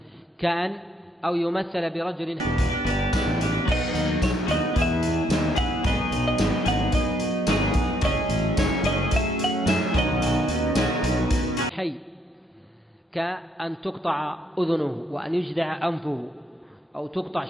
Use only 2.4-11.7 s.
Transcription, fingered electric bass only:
2.44 E1
2.84 G1
3.25 A1
3.68 B1
3.94 D#2
4.21 B1
4.48 D#2
4.76 E2
5.28 D#2
5.84 G#1
6.11 B1
6.39 G#1
6.66 G#1
7.47 G#1
8.02 F#1
8.29 A1
8.57 F#1
8.83 F#1
9.65 F#2
9.95 B1
10.48 D#2
10.75 B1
11.03 B1

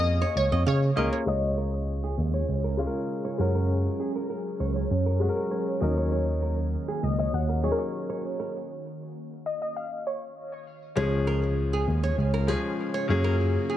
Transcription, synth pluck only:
Already playing: D#5
0.37 C#5
0.68 C#5
1.28 D#5
7.04 D#5
7.19 D#5
7.34 F#5
7.64 C#5
7.72 A#4
7.79 C#5
9.46 D#5
9.62 D#5
9.76 F5
10.07 C#5

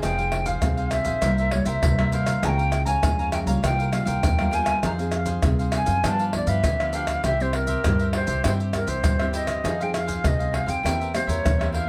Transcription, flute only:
0.03 G5
0.46 F5
0.92 E5
1.52 C#5
1.66 E5 G5
2.13 F5
2.45 G5 A5
2.86 G#5
3.33 G5
3.65 G5
3.93 F5
4.07 G5
4.54 G#5
4.85 A#5
5.16 F5
5.76 G#5
6.06 A5
6.36 D5
6.48 E5
6.95 F5
7.26 E5
7.42 C5
7.55 A#4
8.15 C5
8.46 C5
8.76 A#4
8.89 C5
9.36 D#5
9.82 G5
9.95 F5
10.27 D#5
10.55 F5
10.69 G5
11.15 C5
11.29 C#5
11.74 F5

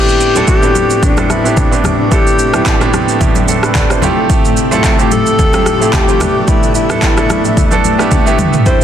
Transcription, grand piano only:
Already playing: A2 B3 C4 D4 E4 G4
0.35 A2 B3 C4 D4 E4 A4
0.62 A2 B3 C4 D4 E4 F#4
0.71 G4
1.17 A2 B3 C4 D4 E4 A4
1.44 A2 B3 C4 D4 E4 G4
1.71 A2 B3 C4 D4 E4 G4
2.11 A2 B3 C4 D4 E4 A4
2.53 A2 B3 C4 D4 E4 G4
2.80 A2 B3 C4 D4 E4 G4
3.21 G3 E4
3.36 B3 G4
3.48 C4 A4
3.63 D4 B4
3.75 D5
3.90 E4 C5
4.02 A3 C4 E4 F4 G4
4.71 A3 C4 E4 F4 A4
4.98 A3 C4 E4 F4 G4
5.53 A3 C4 E4 F4 G4
5.80 A3 C4 E4 F4 G4
6.07 A3 C4 E4 F4 G4
6.20 A3 B3 D4 E4 G4
6.89 A3 B3 D4 E4 A4
7.17 A3 B3 D4 E4 A4
7.71 A3 B3 D4 E4 A4
7.98 A3 B3 D4 E4 G4
8.12 A5
8.26 A3 B3 D4 E4 G4 E5
8.65 A2 A3 C4 D4 E4 G4

